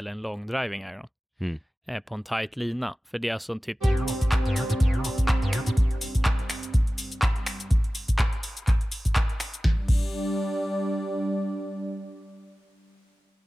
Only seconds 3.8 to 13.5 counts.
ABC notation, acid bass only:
X:1
M:4/4
L:1/16
Q:"Swing 16ths" 1/4=124
K:Cdor
V:1 name="Acid bass" clef=bass
G,, D, G,, z2 G,, D, A,, G,, D, G,, z2 G,, D, A,, | z16 | z16 | z16 |
z16 |]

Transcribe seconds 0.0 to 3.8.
eller en lång driving iron. Mm. eh, på en tight lina. För det är alltså en typ